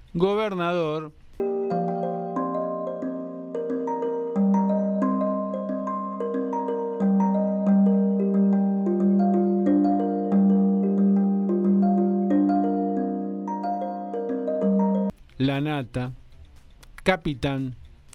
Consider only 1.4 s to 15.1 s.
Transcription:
Already playing: A#3 G4 G5
1.71 F3 F5
1.88 G5
2.03 C5
2.36 C4 C6
2.55 D#5
2.87 C5
3.02 C4
3.55 A#4
3.70 C4
3.87 A#5
4.02 A#4
4.36 G3 G5
4.54 A#5
4.69 D#5
5.02 C4 C6
5.21 D#5
5.54 C5
5.69 C4
5.87 C6
6.20 A#4
6.34 C4
6.53 A#5
6.69 A#4
7.01 G3 G5
7.20 A#5
7.35 D#5
7.67 G3 G5
7.86 A#4
8.20 G4
8.34 G3
8.53 G5
8.86 F4
9.00 G3
9.19 F5
9.34 F4
9.66 D4 C5
9.84 F5
10.00 A#4
10.32 G3 G5
10.50 A#4
10.83 G4
10.98 G3
11.16 G5
11.49 F4
11.65 G3
11.82 F5
11.98 F4
12.30 D4 C5
12.49 F5
12.64 A#4
12.97 C4
13.47 A#5
13.63 F5
13.82 C5
14.14 A#4
14.29 C4
14.48 D#5
14.62 G3 A#4
14.79 A#5
14.95 C5

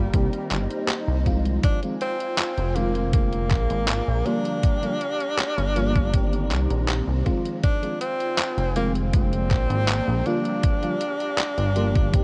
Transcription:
Already playing: G3 G4 F5 A#5
0.12 C2 D#3 G3 A#3 C4 D#4 G4 C5, kick, closed hi-hat
0.33 closed hi-hat
0.51 G1, clap, closed hi-hat
0.70 closed hi-hat
0.88 clap, closed hi-hat
1.08 C2
1.25 D#3 F3 G#3 C4 F4, kick, closed hi-hat
1.45 closed hi-hat
1.63 D4 F4 F5 G#5, kick, closed hi-hat
1.82 D#3 F3 G#3 C4 F4, closed hi-hat
2.01 C4, closed hi-hat
2.20 closed hi-hat
2.38 clap, closed hi-hat
2.58 F1, closed hi-hat
2.75 D#3 F3 G#3 A#3 C4 F4, closed hi-hat
2.95 closed hi-hat
3.12 D3 F3 G#3 A#3 F4 G#4 D5 A#5, kick, closed hi-hat
3.33 closed hi-hat
3.51 A#1, kick, clap, closed hi-hat
3.70 G#1, closed hi-hat
3.88 clap, closed hi-hat
4.08 A#1
4.25 D3 F3 G3 A#3 D4 F4 G4 F5, closed hi-hat
4.45 closed hi-hat
4.63 kick, closed hi-hat
4.82 D3 F3 G3 A#3 F4, closed hi-hat
5.01 closed hi-hat
5.20 closed hi-hat
5.38 clap, closed hi-hat
5.58 G1, closed hi-hat
5.75 D3 F3 G3 A#3 F4, closed hi-hat
5.95 kick, closed hi-hat
6.12 D#3 G3 A#3 C4 G4 C5, kick, closed hi-hat
6.33 closed hi-hat
6.51 C2, clap, closed hi-hat
6.70 A#1, closed hi-hat
6.88 clap, closed hi-hat
7.08 C2
7.25 D#3 F3 G#3 C4 F4, kick, closed hi-hat
7.45 closed hi-hat
7.63 D4 F4 F5 G#5, kick, closed hi-hat
7.82 D#3 F3 G#3 C4 F4, closed hi-hat
8.01 C4, closed hi-hat
8.20 closed hi-hat
8.38 clap, closed hi-hat
8.58 F1, closed hi-hat
8.75 D#3 F3 G#3 A#3 C4 F4, closed hi-hat
8.95 closed hi-hat
9.12 D3 F3 G#3 A#3 C4 F4 G#4 D5 A#5, kick, closed hi-hat
9.33 closed hi-hat
9.51 A#1, kick, clap, closed hi-hat
9.70 G#1, closed hi-hat
9.88 clap, closed hi-hat
10.08 A#1
10.25 D3 F3 G3 A#3 D4 F4 G4 F5 A#5, closed hi-hat
10.45 closed hi-hat
10.63 kick, closed hi-hat
10.82 D3 F3 G3 A#3 F4, closed hi-hat
11.01 closed hi-hat
11.20 closed hi-hat
11.38 clap, closed hi-hat
11.58 G1, closed hi-hat
11.75 D3 F3 G3 A#3 F4, closed hi-hat
11.95 kick, closed hi-hat
12.12 D#3 G3 A#3 C4 G4 A#4 C5 C6, kick, closed hi-hat

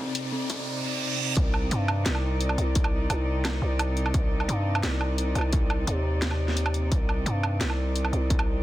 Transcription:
Already playing: C3 C4 D#4 D5, riser
0.15 closed hi-hat
0.32 C4
0.50 kick, closed hi-hat
0.67 reverse cymbal
1.36 C2, kick, closed hi-hat
1.54 low woodblock
1.71 G2, closed hi-hat
1.88 low woodblock
2.06 C2, snare, closed hi-hat
2.15 low woodblock
2.40 closed hi-hat
2.49 low woodblock
2.58 C2, closed hi-hat
2.75 kick, closed hi-hat
2.84 low woodblock
3.10 C2, closed hi-hat, low woodblock
3.45 snare, closed hi-hat, low woodblock
3.62 C2
3.79 closed hi-hat, low woodblock
3.97 closed hi-hat
4.06 low woodblock
4.14 C2, kick, closed hi-hat
4.40 low woodblock
4.49 G2, closed hi-hat
4.75 low woodblock
4.83 C2, snare, closed hi-hat
5.01 low woodblock
5.18 closed hi-hat
5.35 C2, closed hi-hat, low woodblock
5.38 low woodblock
5.41 low woodblock
5.53 kick, closed hi-hat
5.70 low woodblock
5.87 D#2, closed hi-hat
6.22 snare, closed hi-hat
6.31 low woodblock
6.48 snare
6.57 closed hi-hat
6.66 low woodblock
6.74 closed hi-hat
6.92 C2, kick, closed hi-hat
7.09 low woodblock
7.26 G2, closed hi-hat
7.43 low woodblock
7.61 C2, snare, closed hi-hat
7.70 low woodblock
7.96 closed hi-hat
8.05 low woodblock
8.13 C2, closed hi-hat
8.30 kick, closed hi-hat
8.39 low woodblock

